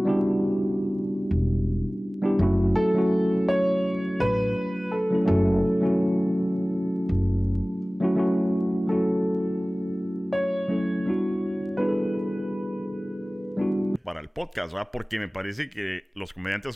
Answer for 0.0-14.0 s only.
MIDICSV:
0, 0, Header, 1, 4, 480
1, 0, Start_track
1, 0, Tempo, 722892
1, 1588, Time_signature, 4, 2, 24, 8
1, 9268, End_track
2, 0, Start_track
2, 0, Title_t, "Upright piano"
2, 0, Program_c, 0, 0
2, 1829, Note_on_c, 0, 69, 107
2, 2312, Note_on_c, 0, 73, 105
2, 2323, Note_off_c, 0, 69, 0
2, 2790, Note_on_c, 0, 71, 113
2, 2804, Note_off_c, 0, 73, 0
2, 3265, Note_on_c, 0, 69, 78
2, 3283, Note_off_c, 0, 71, 0
2, 3494, Note_off_c, 0, 69, 0
2, 3504, Note_on_c, 0, 69, 80
2, 5159, Note_off_c, 0, 69, 0
2, 5902, Note_on_c, 0, 69, 73
2, 6857, Note_on_c, 0, 73, 87
2, 6894, Note_off_c, 0, 69, 0
2, 7817, Note_on_c, 0, 71, 71
2, 7851, Note_off_c, 0, 73, 0
2, 8996, Note_off_c, 0, 71, 0
2, 9268, End_track
3, 0, Start_track
3, 0, Title_t, "Tine electric piano"
3, 0, Program_c, 1, 4
3, 0, Control_c, 1, 64, 127
3, 0, Note_on_c, 1, 55, 80
3, 0, Note_on_c, 1, 59, 83
3, 0, Note_on_c, 1, 61, 56
3, 0, Note_on_c, 1, 62, 76
3, 0, Note_on_c, 1, 64, 82
3, 0, Note_on_c, 1, 66, 109
3, 31, Note_off_c, 1, 55, 0
3, 31, Note_on_c, 1, 55, 90
3, 40, Note_off_c, 1, 59, 0
3, 40, Note_on_c, 1, 59, 69
3, 46, Note_off_c, 1, 62, 0
3, 46, Note_on_c, 1, 62, 75
3, 51, Note_off_c, 1, 64, 0
3, 51, Note_on_c, 1, 64, 73
3, 59, Note_on_c, 1, 67, 93
3, 665, Note_off_c, 1, 55, 0
3, 669, Note_off_c, 1, 59, 0
3, 672, Note_off_c, 1, 62, 0
3, 675, Note_off_c, 1, 64, 0
3, 679, Note_off_c, 1, 67, 0
3, 1471, Note_on_c, 1, 55, 75
3, 1476, Note_on_c, 1, 59, 82
3, 1484, Note_on_c, 1, 62, 78
3, 1491, Note_on_c, 1, 64, 76
3, 1497, Note_on_c, 1, 67, 90
3, 1546, Note_off_c, 1, 55, 0
3, 1549, Note_off_c, 1, 59, 0
3, 1553, Note_off_c, 1, 62, 0
3, 1556, Note_off_c, 1, 64, 0
3, 1560, Note_off_c, 1, 67, 0
3, 1588, Note_on_c, 1, 54, 88
3, 1595, Note_on_c, 1, 57, 81
3, 1596, Control_c, 1, 64, 0
3, 1598, Note_off_c, 1, 66, 0
3, 1600, Note_off_c, 1, 61, 0
3, 1602, Note_on_c, 1, 61, 77
3, 1609, Note_on_c, 1, 64, 85
3, 1614, Note_on_c, 1, 66, 96
3, 1707, Control_c, 1, 64, 127
3, 1827, Note_off_c, 1, 54, 0
3, 1831, Note_off_c, 1, 57, 0
3, 1834, Note_off_c, 1, 61, 0
3, 1837, Note_off_c, 1, 64, 0
3, 1840, Note_off_c, 1, 66, 0
3, 1952, Note_on_c, 1, 54, 75
3, 1960, Note_on_c, 1, 57, 70
3, 1969, Note_on_c, 1, 61, 66
3, 1974, Note_on_c, 1, 64, 62
3, 1978, Note_on_c, 1, 66, 83
3, 2585, Note_off_c, 1, 54, 0
3, 2589, Note_off_c, 1, 57, 0
3, 2593, Note_off_c, 1, 61, 0
3, 2596, Note_off_c, 1, 64, 0
3, 2598, Note_off_c, 1, 66, 0
3, 3391, Note_on_c, 1, 54, 66
3, 3399, Note_on_c, 1, 57, 63
3, 3405, Note_on_c, 1, 61, 60
3, 3411, Note_on_c, 1, 64, 64
3, 3419, Note_on_c, 1, 69, 78
3, 3466, Note_off_c, 1, 54, 0
3, 3471, Note_off_c, 1, 57, 0
3, 3473, Note_off_c, 1, 61, 0
3, 3476, Note_off_c, 1, 64, 0
3, 3481, Note_off_c, 1, 69, 0
3, 3486, Note_on_c, 1, 54, 70
3, 3493, Note_on_c, 1, 57, 68
3, 3501, Note_on_c, 1, 61, 72
3, 3507, Note_on_c, 1, 64, 68
3, 3514, Note_on_c, 1, 66, 71
3, 3736, Note_off_c, 1, 54, 0
3, 3739, Note_off_c, 1, 57, 0
3, 3744, Note_off_c, 1, 61, 0
3, 3746, Note_off_c, 1, 64, 0
3, 3750, Note_off_c, 1, 66, 0
3, 3859, Note_on_c, 1, 54, 71
3, 3865, Note_on_c, 1, 57, 64
3, 3872, Note_on_c, 1, 61, 69
3, 3877, Note_on_c, 1, 64, 64
3, 3886, Note_on_c, 1, 66, 75
3, 4499, Note_off_c, 1, 54, 0
3, 4502, Note_off_c, 1, 57, 0
3, 4505, Note_off_c, 1, 61, 0
3, 4508, Note_off_c, 1, 64, 0
3, 4512, Note_off_c, 1, 66, 0
3, 5313, Note_on_c, 1, 54, 80
3, 5319, Note_on_c, 1, 57, 77
3, 5326, Note_on_c, 1, 61, 74
3, 5332, Note_on_c, 1, 64, 75
3, 5339, Note_on_c, 1, 66, 90
3, 5387, Note_off_c, 1, 54, 0
3, 5390, Note_off_c, 1, 57, 0
3, 5394, Note_off_c, 1, 61, 0
3, 5397, Note_off_c, 1, 64, 0
3, 5400, Note_off_c, 1, 66, 0
3, 5413, Note_on_c, 1, 54, 70
3, 5421, Note_on_c, 1, 57, 72
3, 5429, Note_on_c, 1, 61, 68
3, 5435, Control_c, 1, 64, 0
3, 5435, Note_on_c, 1, 64, 67
3, 5443, Note_on_c, 1, 66, 81
3, 5537, Control_c, 1, 64, 127
3, 5749, Note_off_c, 1, 54, 0
3, 5753, Note_off_c, 1, 57, 0
3, 5757, Note_off_c, 1, 61, 0
3, 5760, Note_off_c, 1, 64, 0
3, 5764, Note_off_c, 1, 66, 0
3, 5893, Note_on_c, 1, 54, 63
3, 5903, Note_on_c, 1, 57, 55
3, 5908, Note_on_c, 1, 61, 60
3, 5915, Note_on_c, 1, 64, 58
3, 5921, Note_on_c, 1, 66, 66
3, 6549, Note_off_c, 1, 54, 0
3, 6554, Note_off_c, 1, 57, 0
3, 6556, Note_off_c, 1, 61, 0
3, 6560, Note_off_c, 1, 64, 0
3, 6563, Note_off_c, 1, 66, 0
3, 7092, Note_on_c, 1, 54, 62
3, 7099, Note_on_c, 1, 57, 60
3, 7104, Note_on_c, 1, 61, 57
3, 7110, Note_on_c, 1, 64, 55
3, 7116, Note_on_c, 1, 69, 65
3, 7269, Note_off_c, 1, 54, 0
3, 7273, Note_off_c, 1, 57, 0
3, 7276, Note_off_c, 1, 61, 0
3, 7278, Note_off_c, 1, 64, 0
3, 7282, Note_off_c, 1, 69, 0
3, 7342, Note_on_c, 1, 55, 63
3, 7349, Note_on_c, 1, 59, 62
3, 7354, Note_on_c, 1, 62, 61
3, 7357, Control_c, 1, 64, 0
3, 7362, Note_on_c, 1, 64, 57
3, 7369, Note_on_c, 1, 66, 75
3, 7488, Control_c, 1, 64, 127
3, 7674, Note_off_c, 1, 55, 0
3, 7677, Note_off_c, 1, 59, 0
3, 7680, Note_off_c, 1, 62, 0
3, 7684, Note_off_c, 1, 64, 0
3, 7688, Note_off_c, 1, 66, 0
3, 7820, Note_on_c, 1, 55, 60
3, 7828, Note_on_c, 1, 59, 60
3, 7836, Note_on_c, 1, 62, 60
3, 7842, Note_on_c, 1, 64, 61
3, 7849, Note_on_c, 1, 68, 56
3, 7887, Note_off_c, 1, 68, 0
3, 7892, Note_on_c, 1, 69, 72
3, 8472, Note_off_c, 1, 55, 0
3, 8477, Note_off_c, 1, 59, 0
3, 8480, Note_off_c, 1, 62, 0
3, 8483, Note_off_c, 1, 64, 0
3, 8508, Note_off_c, 1, 69, 0
3, 9009, Note_on_c, 1, 55, 79
3, 9017, Note_on_c, 1, 59, 63
3, 9024, Note_on_c, 1, 62, 71
3, 9031, Note_on_c, 1, 64, 61
3, 9038, Note_on_c, 1, 66, 76
3, 9188, Note_off_c, 1, 55, 0
3, 9192, Note_off_c, 1, 59, 0
3, 9195, Note_off_c, 1, 62, 0
3, 9199, Note_off_c, 1, 64, 0
3, 9203, Note_off_c, 1, 66, 0
3, 9268, End_track
4, 0, Start_track
4, 0, Title_t, "Upright bass"
4, 0, Program_c, 2, 32
4, 868, Note_on_c, 2, 28, 86
4, 1196, Note_off_c, 2, 28, 0
4, 1587, Note_on_c, 2, 30, 96
4, 1797, Note_off_c, 2, 30, 0
4, 2788, Note_on_c, 2, 33, 79
4, 2997, Note_off_c, 2, 33, 0
4, 3504, Note_on_c, 2, 30, 106
4, 3715, Note_off_c, 2, 30, 0
4, 4709, Note_on_c, 2, 30, 89
4, 5036, Note_off_c, 2, 30, 0
4, 9268, End_track
0, 0, End_of_file